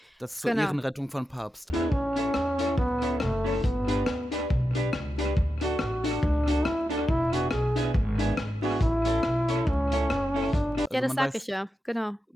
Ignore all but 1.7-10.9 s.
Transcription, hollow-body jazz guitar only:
1.73 1.87 B3 medium
1.73 1.87 D4 loud
1.73 1.88 G#4 loud
2.16 2.30 C#4 medium
2.16 2.30 E4 medium
2.16 2.31 A4 loud
2.58 2.73 C#4 medium
2.58 2.73 E4 medium
2.58 2.74 A4 medium
3.02 3.16 C#4 medium
3.02 3.16 E4 medium
3.02 3.17 A4 medium
3.44 3.59 C#4 medium
3.44 3.59 E4 medium
3.44 3.60 A4 medium
3.88 4.02 D4 medium
3.88 4.03 G4 medium
3.88 4.03 B4 loud
4.32 4.45 D4 medium
4.32 4.46 G4 medium
4.32 4.46 B4 medium
4.75 4.89 D4 medium
4.75 4.89 G4 medium
4.75 4.90 B4 medium
4.94 muted hollow-body jazz guitar stroke soft
5.19 5.32 D4 medium
5.19 5.32 G4 medium
5.19 5.33 B4 medium
5.62 5.75 D4 medium
5.62 5.75 F#4 medium
5.62 5.76 A4 medium
6.04 6.18 D4 loud
6.04 6.18 F#4 medium
6.04 6.19 A4 loud
6.47 6.61 D4 medium
6.47 6.61 F#4 medium
6.47 6.62 A4 medium
6.89 7.03 D4 medium
6.89 7.04 F#4 medium
6.89 7.04 A4 loud
7.32 7.46 B3 medium
7.32 7.47 D4 medium
7.32 7.47 G#4 medium
7.76 7.90 B3 medium
7.76 7.90 D4 medium
7.76 7.91 G#4 loud
8.19 8.33 B3 medium
8.19 8.33 D4 medium
8.19 8.34 G#4 medium
8.62 8.76 B3 medium
8.62 8.76 D4 medium
8.62 8.77 G#4 loud
9.05 9.19 C#4 medium
9.05 9.19 E4 medium
9.05 9.20 A4 loud
9.48 9.62 C#4 medium
9.48 9.63 E4 medium
9.48 9.63 A4 loud
9.92 10.05 C#4 medium
9.92 10.06 E4 medium
9.92 10.06 A4 loud
10.34 10.48 C#4 medium
10.34 10.49 E4 medium
10.34 10.49 A4 medium
10.77 10.86 D4 medium
10.77 10.86 G4 medium
10.77 10.86 B4 medium

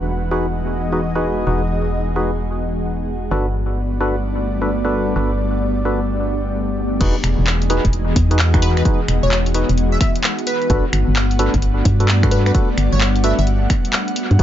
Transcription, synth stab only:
0.31 0.46 D#4 medium
0.31 0.46 F#4 medium
0.31 0.46 G#4 medium
0.31 0.46 B4 loud
0.92 1.01 D#4 medium
0.92 1.01 F#4 medium
0.92 1.01 G#4 medium
0.92 1.01 B4 medium
1.16 1.45 D#4 medium
1.16 1.45 F#4 medium
1.16 1.45 G#4 medium
1.16 1.45 B4 medium
1.47 1.62 D#4 medium
1.47 1.62 F#4 medium
1.47 1.62 G#4 medium
1.47 1.62 B4 medium
2.16 2.31 D#4 medium
2.16 2.31 F#4 medium
2.16 2.31 G#4 medium
2.16 2.31 B4 medium
3.31 3.46 D4 medium
3.31 3.46 F#4 medium
3.31 3.46 A4 medium
3.31 3.46 B4 medium
4.01 4.16 D4 loud
4.01 4.16 F#4 medium
4.01 4.16 A4 medium
4.01 4.16 B4 loud
4.62 4.70 D4 medium
4.62 4.70 F#4 medium
4.62 4.70 A4 medium
4.62 4.70 B4 medium
4.85 5.14 D4 medium
4.85 5.14 F#4 medium
4.85 5.14 A4 medium
4.85 5.14 B4 loud
5.16 5.31 D4 medium
5.16 5.31 F#4 medium
5.16 5.31 A4 medium
5.16 5.31 B4 medium
5.85 6.00 D4 medium
5.85 6.00 F#4 medium
5.85 6.00 A4 medium
5.85 6.00 B4 medium
7.01 7.16 D#4 medium
7.01 7.16 F#4 medium
7.01 7.16 G#4 medium
7.01 7.16 B4 loud
7.70 7.85 D#4 loud
7.70 7.85 F#4 medium
7.70 7.85 G#4 medium
7.70 7.85 B4 loud
8.31 8.39 D#4 medium
8.31 8.39 F#4 medium
8.31 8.39 G#4 medium
8.31 8.39 B4 medium
8.54 8.83 D#4 medium
8.54 8.83 F#4 medium
8.54 8.83 G#4 medium
8.54 8.83 B4 loud
8.85 9.00 D#4 medium
8.85 9.00 F#4 medium
8.85 9.00 G#4 medium
8.85 9.00 B4 medium
9.54 9.69 D#4 medium
9.54 9.69 F#4 medium
9.54 9.69 G#4 medium
9.54 9.69 B4 medium
10.70 10.85 D4 medium
10.70 10.85 F#4 medium
10.70 10.85 A4 medium
10.70 10.85 B4 loud
11.39 11.54 D4 loud
11.39 11.54 F#4 loud
11.39 11.54 A4 medium
11.39 11.54 B4 loud
12.00 12.08 D4 medium
12.00 12.08 F#4 medium
12.00 12.08 A4 medium
12.00 12.08 B4 medium
12.23 12.53 D4 medium
12.23 12.53 F#4 medium
12.23 12.53 A4 medium
12.23 12.53 B4 loud
12.54 12.69 D4 medium
12.54 12.69 F#4 medium
12.54 12.69 A4 medium
12.54 12.69 B4 medium
13.24 13.39 D4 medium
13.24 13.39 F#4 medium
13.24 13.39 A4 medium
13.24 13.39 B4 medium
14.39 14.43 D#4 medium
14.39 14.43 F#4 medium
14.39 14.43 G#4 medium
14.39 14.43 B4 loud

